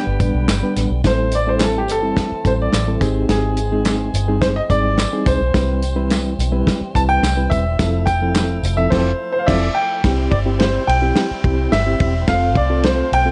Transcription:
Already playing: tonewheel organ D3 G3 B3, horn section B3 D4 G4 B4, grand piano G5
0.07 fingered electric bass G1
0.20 fingered electric bass A1, reed electric piano G3 B3 D4 B4, kick, closed hi-hat, tambourine
0.35 fingered electric bass B1
0.48 fingered electric bass G1, snare, clap, closed hi-hat, tambourine
0.63 reed electric piano G3 B3 D4 B4
0.76 fingered electric bass A1, snare, closed hi-hat, tambourine
0.90 fingered electric bass B1
1.04 fingered electric bass A1, tonewheel organ E3 A3 C4, reed electric piano G3 C4 E4 A4, grand piano C5, kick, snare, closed hi-hat, tambourine
1.31 grand piano D5, closed hi-hat, tambourine
1.47 reed electric piano G3 C4 E4 A4, grand piano C5
1.59 grand piano G#4, snare, clap, closed hi-hat, tambourine
1.64 grand piano A4
1.78 grand piano G4
1.88 fingered electric bass G1, grand piano A4, closed hi-hat, tambourine
2.03 reed electric piano G3 C4 E4 A4
2.17 kick, snare, closed hi-hat
2.32 muted fingered electric bass stroke
2.45 fingered electric bass A1, reed electric piano G3 C4 E4 A4, grand piano C5, kick, closed hi-hat, tambourine
2.62 grand piano D5
2.73 fingered electric bass A1, snare, clap, closed hi-hat, tambourine
2.88 reed electric piano G3 C4 E4 A4
3.01 fingered electric bass G#1, tonewheel organ G#3, reed electric piano C4 D#4 G4 G#4, kick, snare, closed hi-hat, tambourine
3.29 fingered electric bass G#1, grand piano G#4, snare, closed hi-hat, tambourine
3.57 closed hi-hat, tambourine
3.72 reed electric piano G#3 C4 D#4 G#4
3.85 snare, clap, closed hi-hat, tambourine
4.14 fingered electric bass G1, closed hi-hat, tambourine
4.28 reed electric piano G3 C4 D#4 G#4
4.42 grand piano C5, kick, snare, closed hi-hat, tambourine
4.56 grand piano D#5
4.70 fingered electric bass G#1, reed electric piano G3 C4 D#4 G#4, grand piano D5, kick, closed hi-hat, tambourine
4.98 snare, clap, closed hi-hat, tambourine
5.13 reed electric piano G3 C4 D#4 G#4
5.26 fingered electric bass C2, grand piano C5, kick, snare, closed hi-hat, tambourine
5.41 fingered electric bass B1
5.54 fingered electric bass C2, tonewheel organ E3 G3, reed electric piano G3 C4 E4 B4, kick, snare, closed hi-hat, tambourine
5.82 closed hi-hat, tambourine
5.96 reed electric piano G3 C4 E4 B4
6.10 snare, clap, closed hi-hat, tambourine
6.39 fingered electric bass B1, closed hi-hat, tambourine
6.52 reed electric piano G3 C4 E4 B4
6.67 kick, snare, closed hi-hat, tambourine
6.81 muted fingered electric bass stroke
6.95 fingered electric bass C2, reed electric piano G3 C4 E4 B4, grand piano A5, kick, closed hi-hat, tambourine
7.09 grand piano G5
7.22 fingered electric bass C2, snare, clap, closed hi-hat, tambourine
7.37 reed electric piano G3 C4 E4 B4
7.50 fingered electric bass E1, grand piano E5, kick, closed hi-hat, tambourine
7.79 fingered electric bass F1, reed electric piano F3 C4 E4 A4, tonewheel organ F3 A3 E4, kick, snare, closed hi-hat, tambourine
8.06 grand piano G5, kick, closed hi-hat, tambourine
8.22 reed electric piano F3 C4 E4 A4
8.35 snare, clap, closed hi-hat, tambourine
8.63 fingered electric bass F1, closed hi-hat, tambourine
8.77 reed electric piano F3 C4 E4 A4, grand piano E5
8.90 fingered electric bass F1, reed electric piano F3 C4 E4 A4, grand piano C5, kick, snare, crash
9.32 grand piano C5
9.39 grand piano F5
9.46 fingered electric bass F1, reed electric piano F3 C4 E4 A4, grand piano D5 E5, kick, snare, crash
9.75 grand piano G5
10.04 fingered electric bass C2, tonewheel organ G3 C4 E4, reed electric piano C4 E4 G4, kick, snare, ride
10.31 fingered electric bass G1, grand piano D5, kick, ride
10.46 reed electric piano C4 E4 G4
10.59 grand piano C5, snare, ride
10.87 fingered electric bass B1, grand piano G5, ride
11.02 reed electric piano C4 E4 G4
11.16 snare, ride
11.31 muted fingered electric bass stroke
11.44 fingered electric bass C2, reed electric piano C4 E4 G4, kick, ride
11.72 fingered electric bass G1, grand piano E5, snare, ride
11.86 reed electric piano C4 E4 G4
12.00 fingered electric bass E1, kick, ride
12.27 fingered electric bass F1, tonewheel organ A3 F4, reed electric piano C4 F4 A4, grand piano F5, kick, snare, ride
12.55 fingered electric bass C2, grand piano D5, kick, ride
12.70 reed electric piano C4 F4 A4
12.83 grand piano C5, snare, ride
13.12 fingered electric bass B1, grand piano G5, ride
13.25 reed electric piano C4 F4 A4

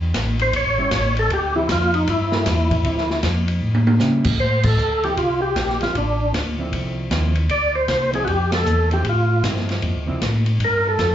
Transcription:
Already playing: tonewheel organ E2
0.14 tonewheel organ A1, kick, snare, hi-hat pedal, ride
0.39 tonewheel organ C5, ride
0.53 tonewheel organ A#1 C#5, kick, ride
0.66 tonewheel organ A1
0.78 tonewheel organ G1, hollow-body jazz guitar G3 C#4 E4
0.91 tonewheel organ A1, kick, snare, hi-hat pedal, ride
1.17 tonewheel organ A4, ride
1.30 tonewheel organ D2 G4, kick, ride
1.55 hollow-body jazz guitar D3 F3 C4 E4, tonewheel organ E4
1.69 tonewheel organ F2 F4, kick, snare, hi-hat pedal, ride
1.94 tonewheel organ D#4, ride
2.07 tonewheel organ G2 E4, kick, ride
2.32 hollow-body jazz guitar G3 A#3 F4 A4, snare
2.46 tonewheel organ E2, kick, snare, hi-hat pedal, ride
2.71 kick, ride
2.85 tonewheel organ D2, hollow-body jazz guitar D3 F3 C4 E4, kick, ride
2.98 snare
3.10 snare
3.23 tonewheel organ F2, kick, snare, hi-hat pedal, ride
3.48 ride
3.62 tonewheel organ A2
3.75 high tom
3.87 high tom
4.00 tonewheel organ C#3, hollow-body jazz guitar G3 C#4 E4, snare, hi-hat pedal
4.25 tonewheel organ C#3, kick, crash
4.39 tonewheel organ A2 C5, kick
4.63 tonewheel organ A4, kick, crash
4.78 tonewheel organ D2, hi-hat pedal
5.03 hollow-body jazz guitar D3 F3 C4 E4, tonewheel organ G4, ride
5.17 tonewheel organ C2 F4, kick, ride
5.42 tonewheel organ G4
5.56 tonewheel organ A#1, kick, snare, hi-hat pedal, ride
5.70 snare
5.80 tonewheel organ A#1 F4, hollow-body jazz guitar D3 F3 C4 E4, snare, ride
5.95 tonewheel organ A1 D4, kick, ride
6.34 tonewheel organ D2, kick, snare, hi-hat pedal, ride
6.59 hollow-body jazz guitar D3 F3 C4 E4
6.72 tonewheel organ C2, kick, ride
7.11 tonewheel organ D#2, hollow-body jazz guitar D3 F3 C4 E4, kick, snare, hi-hat pedal, ride
7.35 ride
7.49 tonewheel organ D2 D5, kick, ride
7.75 tonewheel organ C5
7.88 tonewheel organ C2, kick, snare, hi-hat pedal, ride
8.13 hollow-body jazz guitar D3 F3 C4 E4, tonewheel organ G#4, ride
8.25 tonewheel organ F2 F#4 G4, kick, ride
8.52 tonewheel organ A4, snare, ride
8.66 tonewheel organ E2, hi-hat pedal
8.91 hollow-body jazz guitar D3 F3 C4 E4, tonewheel organ G4, ride
9.05 tonewheel organ A2, kick, ride
9.09 tonewheel organ F4
9.44 tonewheel organ G2, hollow-body jazz guitar D3 F3 C4 E4, kick, snare, hi-hat pedal, ride
9.57 snare
9.69 snare, ride
9.82 tonewheel organ F2, kick, ride
9.96 tonewheel organ D2
10.07 tonewheel organ C2, hollow-body jazz guitar D3 F3 C4 E4
10.21 tonewheel organ A2, kick, snare, hi-hat pedal, ride
10.46 ride
10.60 tonewheel organ G2, kick, ride
10.64 tonewheel organ A#4
10.89 tonewheel organ A4
10.99 tonewheel organ F2, kick, snare, hi-hat pedal, ride

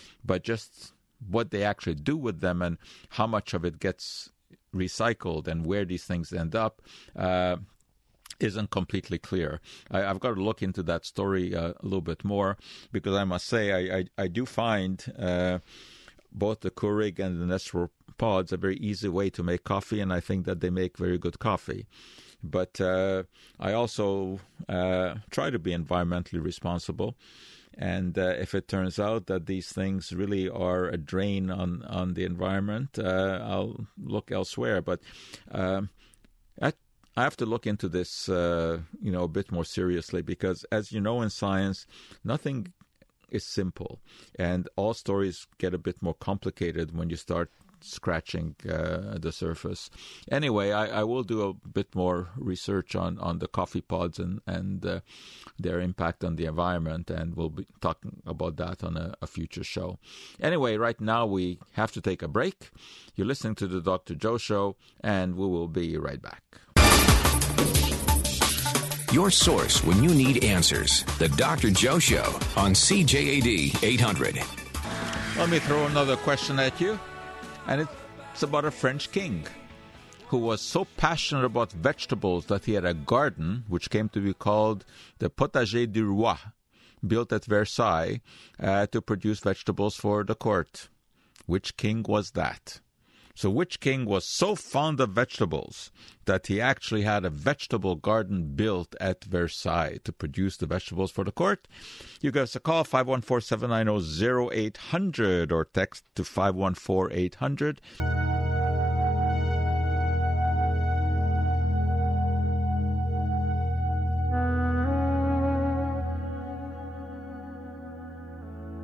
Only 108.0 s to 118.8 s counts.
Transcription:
Already playing: synth drone E2 B2, ambient pad G#3 D#4 A#4, synth texture F#5
114.28 duduk B3
114.86 duduk C#4
116.05 synth drone E2, duduk B3, ambient pad E4
118.02 ambient pad B4
118.42 duduk A3

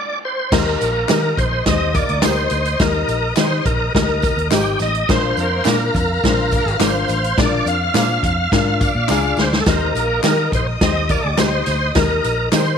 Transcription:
Already playing: tonewheel organ D5
0.25 tonewheel organ C5
0.51 fingered electric bass D#2, horn section C4 C5, upright piano D#4 G4 A#4, tonewheel organ A#4, violin section D#5 D#6, kick, snare, crash, tambourine
0.79 fingered electric bass A#1, horn section A#3 A#4, closed hi-hat, tambourine
1.08 fingered electric bass D#3, clean electric guitar D#4 G4 A#4 D#5, upright piano D#4 G4 A#4, tonewheel organ A#4, snare, clap, closed hi-hat, tambourine
1.37 fingered electric bass A#1, tonewheel organ C5, kick, closed hi-hat
1.65 fingered electric bass D#2, horn section C4 C5, upright piano D#4 G4 C5, tonewheel organ D#5, kick, snare, closed hi-hat, tambourine
1.93 horn section A#3 A#4, tonewheel organ D5, kick, closed hi-hat, tambourine
2.09 fingered electric bass D2, closed hi-hat
2.22 fingered electric bass D2, clean electric guitar D#4 G4 A#4 D#5, upright piano D#4 G4 A#4, tonewheel organ C5, snare, clap, closed hi-hat, tambourine
2.50 fingered electric bass D2, closed hi-hat, tambourine
2.65 closed hi-hat
2.79 fingered electric bass D#2, upright piano D#4 G4 A#4, tonewheel organ A#4, kick, snare, closed hi-hat, tambourine
3.08 fingered electric bass A#1, closed hi-hat, tambourine
3.36 fingered electric bass D#3, clean electric guitar D#4 G4 A#4 D#5, upright piano D#4 G4 C5, tonewheel organ C5, snare, clap, closed hi-hat, tambourine
3.65 fingered electric bass A#1, tonewheel organ A#4, kick, closed hi-hat
3.95 fingered electric bass D2, upright piano D#4 G4 A#4, tonewheel organ A#4, kick, snare, closed hi-hat
4.22 kick, closed hi-hat, tambourine
4.37 fingered electric bass D#2, closed hi-hat
4.51 fingered electric bass G#1, clean electric guitar D#4 G4 A#4 D#5, upright piano D#4 G4 C5, tonewheel organ G4, snare, clap, closed hi-hat, tambourine
4.79 fingered electric bass A1, tonewheel organ D#5, snare, closed hi-hat, tambourine
4.95 closed hi-hat
5.07 fingered electric bass A#1, horn section C4 C5, upright piano D4 F4 A#4, tonewheel organ C5, violin section F5 F6, kick, snare, closed hi-hat, tambourine
5.37 fingered electric bass F2, horn section A#3 A#4, closed hi-hat, tambourine
5.65 fingered electric bass A#2, clean electric guitar D4 F4 A#4 D5, upright piano D4 F4 A#4, tonewheel organ A#4, snare, clap, closed hi-hat, tambourine
5.94 fingered electric bass F2, tonewheel organ A#4, kick, closed hi-hat, tambourine
6.24 fingered electric bass A#1, horn section C4 C5, upright piano D4 F4 A#4, kick, snare, closed hi-hat, tambourine
6.52 horn section A#3 A#4, kick, closed hi-hat, tambourine
6.66 fingered electric bass G#1, closed hi-hat
6.79 fingered electric bass G#1, clean electric guitar D4 F4 A#4 D5, upright piano D4 F4 A#4, tonewheel organ C5, snare, clap, closed hi-hat, tambourine
7.08 fingered electric bass A1, closed hi-hat, tambourine
7.24 closed hi-hat
7.38 fingered electric bass A#1, upright piano D4 F4 A#4, tonewheel organ D5, kick, snare, closed hi-hat, tambourine
7.65 fingered electric bass F2, tonewheel organ F5, closed hi-hat, tambourine
7.94 fingered electric bass A#2, clean electric guitar D4 F4 A#4 D5, upright piano D4 F4 C5, snare, clap, closed hi-hat, tambourine
8.23 fingered electric bass F2, kick, closed hi-hat
8.52 fingered electric bass G#2, upright piano D4 F4 A#4, kick, snare, closed hi-hat
8.79 violin section D5 D6, kick, closed hi-hat, tambourine
8.95 fingered electric bass A#2
9.08 fingered electric bass C#2, clean electric guitar D4 F4 A#4 D5, upright piano D4 F4 G#4, snare, clap, tambourine
9.37 fingered electric bass D2, snare, tambourine
9.41 tonewheel organ C5
9.53 snare
9.60 tonewheel organ A4
9.66 fingered electric bass D#2, horn section C4 C5, upright piano D#4 G4 A#4, tonewheel organ A#4, violin section D#5 D#6, kick, snare, closed hi-hat, tambourine
9.95 fingered electric bass A#1, horn section A#3 A#4, closed hi-hat, tambourine
10.23 fingered electric bass D#3, clean electric guitar D#4 G4 A#4 D#5, upright piano D#4 G4 A#4, tonewheel organ A#4, snare, clap, closed hi-hat, tambourine
10.52 fingered electric bass A#1, tonewheel organ C5, kick, closed hi-hat
10.80 fingered electric bass D#2, horn section C4 C5, upright piano D#4 G4 C5, tonewheel organ D#5, kick, snare, closed hi-hat
11.09 horn section A#3 A#4, tonewheel organ D5, kick, closed hi-hat, tambourine
11.25 fingered electric bass D2
11.32 tonewheel organ D5
11.37 fingered electric bass D2, clean electric guitar D#4 G4 A#4 D#5, upright piano D#4 G4 C5, tonewheel organ C5, snare, clap, closed hi-hat, tambourine
11.66 fingered electric bass D2, snare, closed hi-hat, tambourine
11.95 fingered electric bass D#2, upright piano D#4 G4 A#4, tonewheel organ A#4, kick, snare, closed hi-hat, tambourine
12.24 fingered electric bass A#1, closed hi-hat, tambourine
12.52 fingered electric bass D#3, clean electric guitar D#4 G4 A#4 D#5, upright piano D#4 G4 A#4, tonewheel organ C5, snare, clap, closed hi-hat, tambourine

